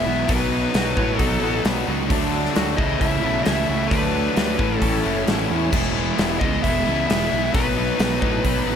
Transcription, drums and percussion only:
0.29 kick, open hi-hat
0.74 snare, open hi-hat
0.97 kick
1.19 kick, open hi-hat
1.65 snare, open hi-hat
2.10 kick, open hi-hat
2.45 snare
2.56 snare, open hi-hat
2.78 kick
3.01 kick, open hi-hat
3.46 snare, open hi-hat
3.91 kick, open hi-hat
4.36 snare, open hi-hat
4.59 kick
4.82 kick, open hi-hat
5.27 snare, open hi-hat
5.73 kick, crash
6.18 snare, open hi-hat
6.41 kick
6.64 kick, open hi-hat
7.10 snare, open hi-hat
7.54 kick, open hi-hat
7.99 snare, open hi-hat
8.22 kick
8.44 kick, open hi-hat

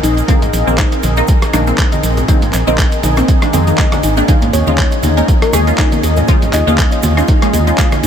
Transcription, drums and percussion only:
0.03 open hi-hat, shaker
0.17 closed hi-hat, shaker
0.28 kick, closed hi-hat, high conga, shaker
0.42 closed hi-hat, low conga, shaker
0.53 open hi-hat, shaker
0.67 high conga, shaker
0.78 kick, clap, closed hi-hat, shaker
0.92 closed hi-hat, shaker
1.03 open hi-hat, high conga, shaker
1.17 closed hi-hat, shaker
1.28 kick, closed hi-hat, shaker
1.42 cross-stick, closed hi-hat, shaker
1.53 cross-stick, open hi-hat, high conga, shaker
1.67 closed hi-hat, shaker
1.78 kick, clap, closed hi-hat, shaker
1.92 closed hi-hat, high conga, shaker
2.03 open hi-hat, shaker
2.17 closed hi-hat, low conga, shaker
2.28 kick, closed hi-hat, high conga, shaker
2.42 closed hi-hat, low conga, shaker
2.53 clap, open hi-hat, shaker
2.67 high conga, shaker
2.78 kick, clap, closed hi-hat, shaker
2.92 closed hi-hat, shaker
3.03 open hi-hat, high conga, shaker
3.17 cross-stick, closed hi-hat, shaker
3.28 kick, closed hi-hat, shaker
3.42 cross-stick, closed hi-hat, shaker
3.53 open hi-hat, high conga, shaker
3.67 closed hi-hat, shaker
3.78 kick, clap, closed hi-hat, shaker
3.92 cross-stick, closed hi-hat, high conga, shaker
4.03 open hi-hat, shaker
4.17 closed hi-hat, shaker
4.28 kick, closed hi-hat, high conga, shaker
4.42 closed hi-hat, low conga, shaker
4.53 open hi-hat, shaker
4.66 high conga, shaker
4.78 kick, clap, closed hi-hat, shaker
4.92 closed hi-hat, shaker
5.03 open hi-hat, high conga, shaker
5.17 closed hi-hat, shaker
5.28 kick, closed hi-hat, shaker
5.42 cross-stick, closed hi-hat, shaker
5.53 cross-stick, open hi-hat, high conga, shaker
5.67 closed hi-hat, shaker
5.78 kick, clap, closed hi-hat, shaker
5.92 closed hi-hat, high conga, shaker
6.03 open hi-hat, shaker
6.16 closed hi-hat, low conga, shaker
6.28 kick, closed hi-hat, high conga, shaker
6.42 closed hi-hat, low conga, shaker
6.53 clap, open hi-hat, shaker
6.66 high conga, shaker
6.78 kick, clap, closed hi-hat, shaker
6.91 closed hi-hat, shaker
7.03 open hi-hat, high conga, shaker
7.17 cross-stick, closed hi-hat, shaker
7.28 kick, closed hi-hat, shaker
7.42 cross-stick, closed hi-hat, shaker
7.53 open hi-hat, high conga, shaker
7.67 closed hi-hat, shaker
7.78 kick, clap, closed hi-hat, shaker
7.92 cross-stick, closed hi-hat, high conga, shaker
8.03 open hi-hat

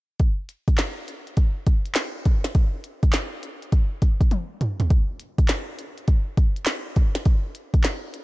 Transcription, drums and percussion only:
0.20 kick, closed hi-hat
0.49 closed hi-hat
0.68 kick, closed hi-hat
0.78 snare, clap, closed hi-hat
1.08 closed hi-hat
1.27 closed hi-hat
1.37 kick, closed hi-hat
1.67 kick, closed hi-hat
1.86 closed hi-hat
1.95 snare, clap, closed hi-hat
2.25 kick, closed hi-hat
2.44 snare, closed hi-hat
2.55 kick, closed hi-hat
2.84 closed hi-hat
3.03 kick, closed hi-hat
3.13 snare, clap, closed hi-hat
3.43 closed hi-hat
3.62 closed hi-hat
3.72 kick, closed hi-hat
4.02 kick, closed hi-hat
4.21 kick, closed hi-hat
4.31 closed hi-hat, high tom
4.61 closed hi-hat, mid tom
4.80 closed hi-hat, floor tom
4.90 kick, closed hi-hat
5.20 closed hi-hat
5.38 kick, closed hi-hat
5.48 snare, clap, closed hi-hat
5.79 closed hi-hat
5.98 closed hi-hat
6.08 kick, closed hi-hat
6.37 kick, closed hi-hat
6.56 closed hi-hat
6.66 snare, clap, closed hi-hat
6.96 kick, closed hi-hat
7.15 snare, closed hi-hat
7.25 kick, closed hi-hat
7.55 closed hi-hat
7.74 kick, closed hi-hat
7.84 snare, clap, closed hi-hat
8.14 closed hi-hat

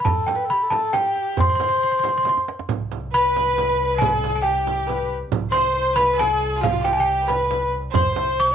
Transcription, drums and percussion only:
0.05 frame drum, tombak dum
0.28 tombak tek, frame drum
0.51 tombak ka
0.72 tombak tek, frame drum
0.94 tombak tek, frame drum
1.16 tombak ka
1.37 frame drum, tombak dum
1.60 tombak tek, frame drum
1.72 tombak ka
2.04 tombak tek, frame drum
2.25 tombak tek, frame drum
2.37 tombak ka
2.48 tombak tek
2.59 tombak ka
2.69 frame drum
2.92 frame drum
3.36 frame drum
3.58 frame drum
4.02 frame drum
4.24 frame drum
4.67 frame drum
4.89 frame drum
5.32 frame drum
5.54 frame drum
5.98 frame drum
6.21 frame drum
6.64 frame drum
6.85 frame drum
7.29 frame drum
7.51 frame drum
7.94 frame drum, tombak dum
8.16 tombak tek, frame drum

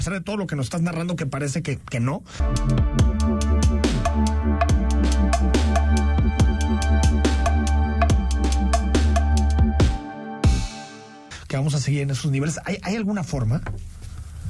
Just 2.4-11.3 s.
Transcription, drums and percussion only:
2.56 closed hi-hat
2.70 closed hi-hat
2.78 kick
2.99 kick, closed hi-hat
3.20 closed hi-hat
3.41 closed hi-hat
3.63 kick, open hi-hat
3.84 snare, closed hi-hat
4.05 closed hi-hat, low woodblock
4.27 closed hi-hat
4.61 low woodblock
4.69 kick, closed hi-hat
4.91 closed hi-hat
5.04 snare
5.12 closed hi-hat
5.33 open hi-hat, low woodblock
5.54 snare, closed hi-hat
5.76 closed hi-hat, low woodblock
5.97 closed hi-hat
6.18 kick
6.39 kick, closed hi-hat
6.61 closed hi-hat
6.82 closed hi-hat
7.03 kick, open hi-hat
7.25 snare, closed hi-hat
7.46 closed hi-hat, low woodblock
7.67 closed hi-hat
8.02 low woodblock
8.10 kick, closed hi-hat
8.31 closed hi-hat
8.44 snare, closed hi-hat
8.52 closed hi-hat
8.73 open hi-hat, low woodblock
8.95 snare, closed hi-hat
9.16 closed hi-hat, low woodblock
9.37 closed hi-hat
9.50 closed hi-hat
9.59 kick
9.80 kick, snare
10.44 kick, crash

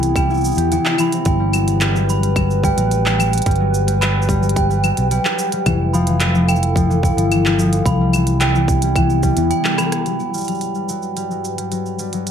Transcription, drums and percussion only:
0.03 closed hi-hat, cabasa
0.16 kick, closed hi-hat, cabasa, claves
0.30 cabasa
0.34 cabasa
0.37 cabasa
0.41 cabasa
0.45 cabasa
0.48 cabasa
0.51 cabasa
0.55 closed hi-hat, cabasa
0.58 cabasa
0.72 closed hi-hat, cabasa
0.85 clap, cabasa
0.98 cabasa, claves
1.12 closed hi-hat, cabasa
1.25 kick, closed hi-hat, cabasa
1.53 cabasa, claves
1.68 closed hi-hat, cabasa
1.81 clap, closed hi-hat, cabasa
1.96 cabasa
2.10 cabasa
2.23 closed hi-hat, cabasa
2.36 kick, closed hi-hat, cabasa, claves
2.51 cabasa
2.64 kick, cabasa
2.78 closed hi-hat, cabasa
2.91 closed hi-hat, cabasa
3.06 clap, cabasa
3.20 cabasa, claves
3.33 closed hi-hat, cabasa
3.38 closed hi-hat
3.42 closed hi-hat
3.46 kick, closed hi-hat, cabasa
3.51 closed hi-hat
3.56 closed hi-hat
3.74 cabasa
3.88 closed hi-hat, cabasa
4.02 clap, closed hi-hat, cabasa, claves
4.22 cabasa
4.29 kick, cabasa
4.43 cabasa
4.49 closed hi-hat
4.56 kick, closed hi-hat, cabasa
4.71 cabasa
4.84 cabasa, claves
4.97 closed hi-hat, cabasa
5.11 closed hi-hat, cabasa
5.25 clap, cabasa
5.39 cabasa
5.52 closed hi-hat, cabasa
5.66 kick, closed hi-hat, cabasa, claves
5.94 cabasa
6.07 closed hi-hat, cabasa
6.20 clap, closed hi-hat, cabasa
6.35 cabasa
6.49 cabasa, claves
6.56 cabasa
6.63 closed hi-hat
6.76 kick, closed hi-hat, cabasa
6.91 cabasa
7.03 kick, cabasa
7.18 closed hi-hat, cabasa
7.32 closed hi-hat, cabasa, claves
7.46 clap, cabasa
7.59 cabasa
7.73 closed hi-hat, cabasa
7.86 kick, closed hi-hat, cabasa
8.13 cabasa, claves
8.27 closed hi-hat, cabasa
8.41 clap, closed hi-hat, cabasa
8.55 cabasa
8.68 kick, cabasa
8.82 closed hi-hat, cabasa
8.96 kick, closed hi-hat, cabasa, claves
9.10 cabasa
9.23 kick, cabasa
9.37 closed hi-hat, cabasa
9.51 closed hi-hat, cabasa
9.65 clap, cabasa
9.78 cross-stick, cabasa, claves
9.92 cross-stick, closed hi-hat, cabasa
10.06 closed hi-hat, cabasa
10.20 cabasa
10.34 cabasa
10.38 cabasa
10.41 cabasa
10.44 closed hi-hat, cabasa
10.48 cabasa
10.51 cabasa
10.55 cabasa
10.58 closed hi-hat, cabasa
10.61 cabasa
10.75 cabasa
10.89 cabasa
11.02 cabasa
11.17 closed hi-hat, cabasa
11.31 cabasa
11.45 cabasa
11.58 closed hi-hat, cabasa
11.72 closed hi-hat, cabasa
11.86 cabasa
11.99 cabasa
12.13 closed hi-hat, cabasa
12.27 closed hi-hat, cabasa

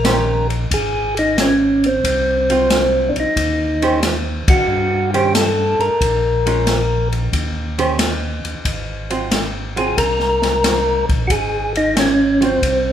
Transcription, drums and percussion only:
0.05 snare, hi-hat pedal, ride
0.50 ride
0.71 kick, ride
1.17 ride
1.38 snare, hi-hat pedal, ride
1.84 ride
2.04 kick, ride
2.50 ride
2.70 snare, hi-hat pedal, ride
3.16 ride
3.36 kick, ride
3.82 ride
4.03 snare, hi-hat pedal, ride
4.48 kick, ride
5.14 ride
5.35 snare, hi-hat pedal, ride
5.80 ride
6.01 kick, ride
6.47 ride
6.67 snare, hi-hat pedal, ride
7.12 ride
7.33 kick, ride
7.79 ride
7.99 snare, hi-hat pedal, ride
8.45 ride
8.65 kick, ride
9.10 ride
9.31 snare, hi-hat pedal, ride
9.77 ride
9.98 kick, ride
10.20 snare
10.42 snare, ride
10.64 snare, hi-hat pedal, ride
11.09 kick, ride
11.30 kick, ride
11.75 ride
11.97 snare, hi-hat pedal, ride
12.42 ride
12.62 kick, ride

